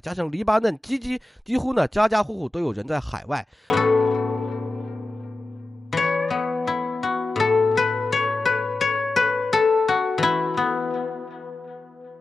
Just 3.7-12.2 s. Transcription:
guzheng
Already playing: A3 B3 C#4 B4 C#5
3.70 A2 E4 F#4
3.77 A4
5.93 E3
5.97 C#5
6.19 D5
6.30 B3
6.41 E5
6.67 E4
7.03 F#4
7.36 A2
7.40 A4
7.77 B4
8.12 C#5
8.45 B4
8.81 C#5
9.16 B4
9.53 A4
9.88 F#4
10.18 E3
10.23 E4
10.57 B3

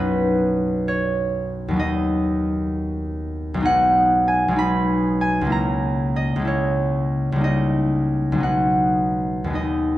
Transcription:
harp
Already playing: B1 F#3 B3 D#4 B4 F#5
0.88 C#5
1.68 D#2 F#3
1.74 B3 D#4
1.79 D#5
3.54 B1 G#3
3.60 B3 D#4
3.65 F#5
4.28 G#5
4.48 B1 G#3
4.53 B3 D#4
4.59 B5
5.21 G#5
5.41 C#2 G#3
5.47 A#3 E4
5.52 A#5
6.16 D#5
6.36 C#2 G#3
6.42 A#3 E4
6.47 C#5
7.32 C#2 G3
7.38 A#3 D#4
7.44 D#5
8.32 B1 G#3
8.38 B3 D#4
8.43 F#5
9.44 D#2 G#3
9.50 B3 D#4
9.55 D#5

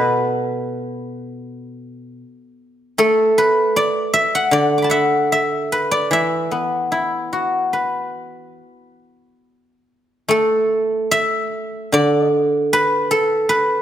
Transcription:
guzheng
Already playing: B2 F#3 A4 B4 E5
2.98 A3 A4
3.38 B4
3.76 D5
4.14 E5
4.35 F#5
4.51 D3 D5
4.78 D6
4.82 A5 B5
4.90 E5 F#5
5.32 E5
5.72 B4
5.91 D5
6.11 E3 E5
6.51 B3
6.92 E4
7.33 F#4
7.73 B4
10.28 A3 A4
11.11 E5
11.92 D3 D5
12.73 B4
13.11 A4
13.49 B4

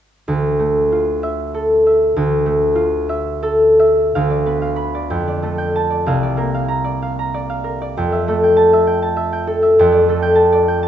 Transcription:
harp
0.28 D2
0.59 A3
0.92 F4
1.23 E5
1.54 A4
1.86 E5
2.16 D2
2.46 A3
2.75 F4
3.09 E5
3.43 A4
3.79 E5
4.15 D2 F5
4.30 D5
4.46 B3 B4
4.62 F5
4.76 B5
4.95 D5
5.10 F2 G5
5.28 D5
5.42 A3 A4
5.58 G5
5.76 A5
5.90 D5
6.06 C2 F5
6.23 D5
6.37 A#3 A#4
6.54 F5
6.68 A#5
6.84 D5
7.02 F5
7.19 A#5
7.34 D5
7.50 F5
7.64 A#4
7.82 D5
7.97 F2 G5
8.12 E5
8.28 A3 A4
8.43 G5
8.57 A5
8.73 E5
8.87 G5
9.02 A5
9.17 E5
9.33 G5
9.47 A4
9.63 E5
9.79 F2 G5
9.92 D5
10.08 A3 A4
10.22 G5
10.35 A5
10.52 D5
10.68 G5
10.83 A5

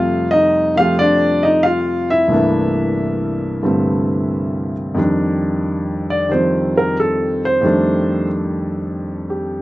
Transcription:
grand piano
Already playing: F2 C3 G3 A3 F4 F5
0.31 D#4 D#5
0.76 F3 A3 C4 G4 F5
0.80 F4
0.99 D4 D5
1.43 D#4 D#5
1.63 F4 F5
2.10 E4 E5
2.28 C2 G2 E3 A3
2.32 A#3 D4
3.63 G2 D3 G3 A3 C4
4.94 F2 D#3 G3
4.99 D4
6.10 D5
6.29 D#3 F3 G3 C4 C5
6.77 A#4
7.00 A4
7.45 C5
7.61 F2 D#3 G3
7.65 A3 D4
9.30 G4

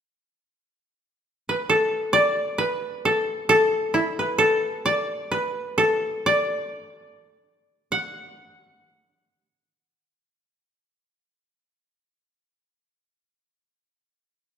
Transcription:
koto
1.49 B4
1.70 A4
2.13 D5
2.58 B4
3.05 A4
3.49 A4
3.94 E4
4.19 B4
4.38 A4
4.86 D5
5.31 B4
5.78 A4
6.26 D5
7.92 F#5

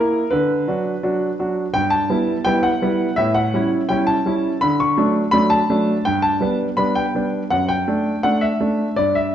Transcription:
grand piano
Already playing: A#3 E4 A#4
0.30 D3 B4
0.68 F#3 D4 F#4
1.03 F#3 D4 F#4
1.39 F#3 D4 F#4
1.74 G2 G5
1.90 A5
2.10 G3 B3 E4
2.45 G3 B3 E4 G5
2.63 F#5
2.82 G3 B3 E4
3.16 A2 E5
3.35 F#5
3.54 G3 C#4 E4
3.89 G3 C#4 E4 G5
4.07 A5
4.26 G3 C#4 E4
4.61 D3 B5
4.80 C#6
4.97 F#3 A3 D4
5.31 F#3 A3 D4 B5
5.50 A5
5.70 F#3 A3 D4
6.05 G2 G5
6.22 A5
6.40 G3 B3 D4
6.77 G3 B3 D4 B5
6.95 G5
7.15 G3 B3 D4
7.50 F#2 F#5
7.69 G5
7.88 A3 D4
8.23 A3 D4 F#5
8.41 E5
8.61 A3 D4
8.96 G2 D5
9.15 E5

